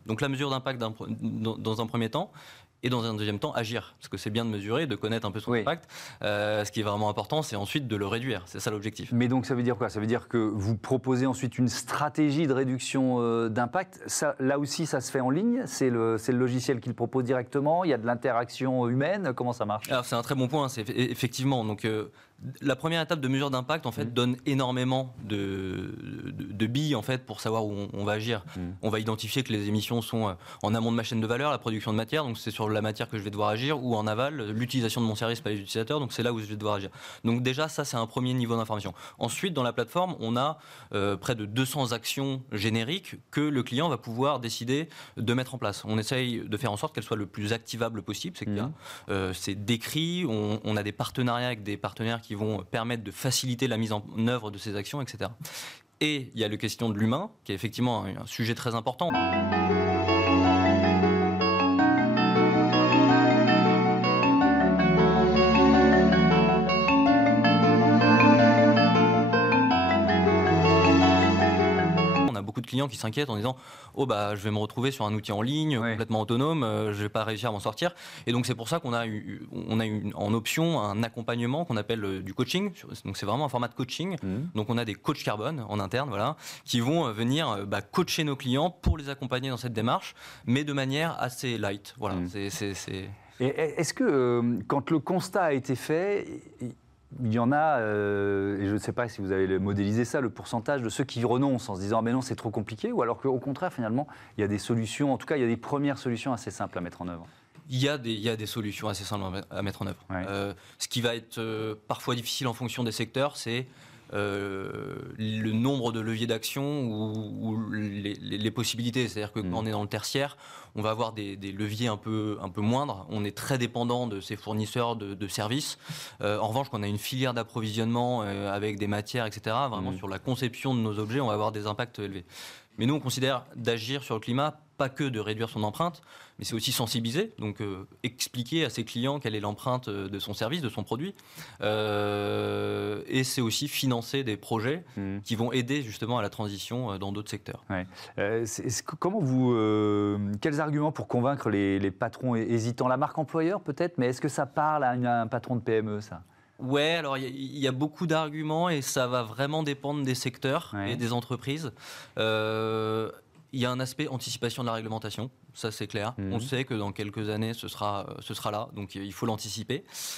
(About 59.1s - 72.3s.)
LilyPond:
<<
  \new Staff \with { instrumentName = "Grand piano" } { \time 7/8 \key fis \minor \tempo 4 = 159 fis''8 e''8 fis''8 gis'8 fis''8 a'8 gis''8 | fis''8 e''8 fis''8 gis'8 fis''8 a'8 gis''8 | fis''8 dis''8 fis''8 a'8 fis''8 b'8 a''8 | fis''8 dis''8 fis''8 a'8 fis''8 b'8 a''8 |
fis''8 e''8 fis''8 a'8 fis''8 cis''8 a''8 | fis''8 e''8 fis''8 a'8 fis''8 cis''8 a''8 | f''8 d''8 f''8 a'8 f''8 bes'8 a''8 | f''8 d''8 f''8 a'8 f''8 bes'8 a''8 |
fis''8 e''8 fis''8 gis'8 fis''8 a'8 gis''8 | fis''8 e''8 fis''8 gis'8 fis''8 a'8 gis''8 | }
  \new Staff \with { instrumentName = "String section" } { \time 7/8 \key fis \minor <a' e''>2.~ <a' e''>8~ | <a' e''>2. r8 | <a' dis''>2.~ <a' dis''>8~ | <a' dis''>2. r8 |
<fis' cis''>2.~ <fis' cis''>8~ | <fis' cis''>2. r8 | <a' d''>2.~ <a' d''>8~ | <a' d''>2. r8 |
<a' e''>2.~ <a' e''>8~ | <a' e''>2. r8 | }
  \new Staff \with { instrumentName = "Clean electric guitar" } { \time 7/8 \key fis \minor e'8 r8 gis'8 fis'8 r8 cis''8 r8 | e'8 r8 gis'8 fis'8 r8 cis''8 r8 | dis'8 r8 a'8 fis'8 r8 cis''8 r8 | dis'8 r8 a'8 fis'8 r8 cis''8 r8 |
d'8 r8 fis'8 e'8 r8 cis''8 r8 | d'8 r8 fis'8 e'8 r8 cis''8 r8 | d'8 r8 a'8 f'8 r8 c''8 r8 | d'8 r8 a'8 f'8 r8 c''8 r8 |
e'8 r8 gis'8 fis'8 r8 cis''8 r8 | e'8 r8 gis'8 fis'8 r8 cis''8 r8 | }
  \new Staff \with { instrumentName = "Alto flute" } { \time 7/8 \key fis \minor e'8 e'8 e'8 e'8 e'8 e'8 e'8 | e'8 e'8 e'8 e'8 e'8 e'8 r8 | dis'8 dis'8 dis'8 dis'8 dis'8 dis'8 dis'8 | dis'8 dis'8 dis'8 dis'8 dis'8 dis'8 r8 |
fis'8 fis'8 fis'8 fis'8 fis'8 fis'8 fis'8 | fis'8 fis'8 fis'8 fis'8 fis'8 fis'8 r8 | d'8 d'8 d'8 d'8 d'8 d'8 d'8 | d'8 d'8 d'8 d'8 d'8 d'8 r8 |
e'8 e'8 e'8 e'8 e'8 e'8 e'8 | e'8 e'8 e'8 e'8 e'8 e'8 r8 | }
  \new Staff \with { instrumentName = "Marimba" } { \clef bass \time 7/8 \key fis \minor r8 gis8 fis8 r4. cis'8 | r8 gis8 fis8 r4. cis'8 | r8 a8 fis8 r4. cis'8 | r8 a8 fis8 r4. cis'8 |
r8 fis8 e8 r4. cis'8 | r8 fis8 e8 r4. cis'8 | r8 a8 f8 r4. c'8 | r8 a8 f8 r4. c'8 |
r8 gis8 fis8 r8 e8 r8 cis'8 | r8 gis8 fis8 r8 e8 r8 cis'8 | }
  \new Staff \with { instrumentName = "Cello" } { \clef bass \time 7/8 \key fis \minor fis,2.~ fis,8~ | fis,2.~ fis,8 | b,2.~ b,8~ | b,2.~ b,8 |
d,2.~ d,8~ | d,2.~ d,8 | bes,2.~ bes,8~ | bes,2.~ bes,8 |
fis,2.~ fis,8~ | fis,2.~ fis,8 | }
>>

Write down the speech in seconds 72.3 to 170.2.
On a beaucoup de clients qui s'inquiètent en disant Oh, bah, je vais me retrouver sur un outil en ligne, complètement autonome, euh, je vais pas réussir à m'en sortir. Et donc, c'est pour ça qu'on a eu, on a eu en option un accompagnement qu'on appelle euh, du coaching. Donc, c'est vraiment un format de coaching. Mmh. Donc, on a des coachs carbone en interne, voilà, qui vont euh, venir bah, coacher nos clients pour les accompagner dans cette démarche, mais de manière assez light. Voilà, mmh. c'est. Est-ce que, quand le constat a été fait, il y en a, euh, et je ne sais pas si vous avez modélisé ça, le pourcentage de ceux qui renoncent en se disant ah, mais non c'est trop compliqué, ou alors qu'au contraire finalement il y a des solutions, en tout cas il y a des premières solutions assez simples à mettre en œuvre. Il y, a des, il y a des solutions assez simples à mettre en œuvre. Euh, ce qui va être euh, parfois difficile en fonction des secteurs, c'est euh, le nombre de leviers d'action ou, les, possibilités. C'est-à-dire que quand mm. on est dans le tertiaire, on va avoir des, leviers un peu, un peu moindres. On est très dépendant de ces fournisseurs de, services. Euh, en revanche, quand on a une filière d'approvisionnement euh, avec des matières, etc., vraiment mm. sur la conception de nos objets, on va avoir des impacts élevés. Mais nous, on considère d'agir sur le climat pas que de réduire son empreinte, mais c'est aussi sensibiliser, donc euh, expliquer à ses clients quelle est l'empreinte euh, de son service, de son produit. Euh, et c'est aussi financer des projets mmh. qui vont aider justement à la transition dans d'autres secteurs. comment vous, quels arguments pour convaincre les, patrons hésitants? La marque employeur peut-être, mais est-ce que ça parle à, un patron de PME ça? Ouais, alors il y, a beaucoup d'arguments et ça va vraiment dépendre des secteurs et des entreprises. Euh, il y a un aspect anticipation de la réglementation, ça c'est clair. Mhm. On sait que dans quelques années ce sera, ce sera là, donc il faut l'anticiper.